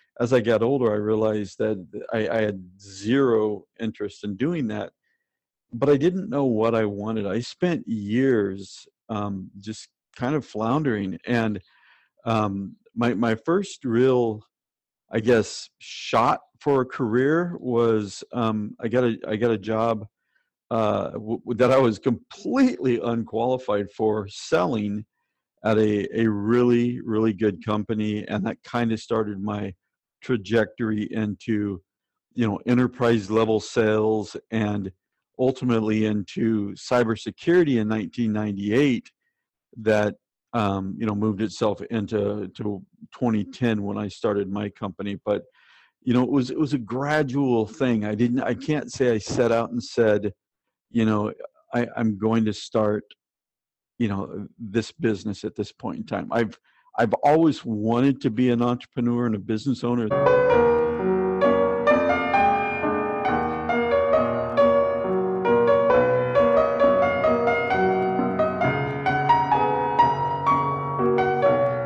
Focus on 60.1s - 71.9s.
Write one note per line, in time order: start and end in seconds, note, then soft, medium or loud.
60.10 60.47 F#1 medium
60.10 60.54 C#2 soft
60.10 60.34 F#3 soft
60.10 60.54 A#3 medium
60.10 60.27 C#5 medium
60.10 60.54 D#5 loud
60.10 60.54 F5 medium
60.10 60.54 F#5 medium
60.26 60.50 B4 medium
60.50 61.86 D#2 medium
60.50 61.42 A#4 medium
60.99 61.71 F#3 medium
61.41 61.86 A#3 soft
61.41 61.86 C#4 soft
61.41 61.88 C#5 medium
61.87 63.25 F2 medium
61.87 62.11 D5 medium
62.09 62.34 F5 medium
62.33 62.81 G#3 soft
62.33 63.27 G5 medium
62.83 63.24 G#3 soft
62.83 63.24 D4 soft
63.25 65.89 D#2 medium
63.25 63.71 F#5 medium
63.69 64.43 A#3 soft
63.69 63.93 F5 medium
63.91 64.15 C#5 medium
64.13 64.58 D#5 medium
64.17 64.87 A#2 soft
64.57 65.31 A#3 soft
64.57 65.47 C#5 loud
65.04 65.75 F#3 soft
65.45 65.92 A#2 soft
65.45 65.69 A#4 medium
65.67 65.91 C#5 medium
65.90 68.61 B1 medium
65.90 66.36 B4 medium
66.35 67.12 A#3 soft
66.35 66.59 C#5 medium
66.57 66.82 D#5 medium
66.80 67.56 F#2 soft
66.80 67.04 C#5 medium
67.02 67.27 F5 medium
67.24 68.00 A#3 medium
67.24 67.49 D#5 medium
67.47 67.72 F5 medium
67.70 68.46 F#3 soft
67.70 68.40 F#5 medium
68.19 68.64 F#2 soft
68.39 68.63 D#5 medium
68.61 69.98 C#2 medium
68.61 69.08 F5 medium
69.06 69.83 C#3 soft
69.06 69.31 F#5 medium
69.29 69.54 A#5 medium
69.51 69.98 B3 soft
69.51 70.00 G#5 medium
69.56 69.98 G#4 soft
69.99 71.41 F#1 medium
69.99 70.49 A#5 medium
70.47 71.20 C#6 medium
70.51 71.27 C#3 soft
70.99 71.42 A#3 soft
70.99 71.42 F#4 soft
71.18 71.44 F#5 medium
71.42 71.86 B1 medium
71.42 71.86 C#5 medium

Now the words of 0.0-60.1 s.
as I got older, I realized that I, I, had zero interest in doing that. But I didn't know what I wanted. I spent years um, just kind of floundering. And um, my, my first real, I guess, shot for a career was um, I got a I got a job uh, w- that I was completely unqualified for selling at a, a really, really good company. And that kind of started my trajectory into, you know, enterprise level sales and ultimately into cybersecurity in 1998 that um, you know moved itself into to 2010 when I started my company. But you know it was it was a gradual thing. I didn't I can't say I set out and said, you know, I, I'm going to start you know this business at this point in time. I've i've always wanted to be an entrepreneur and a business owner.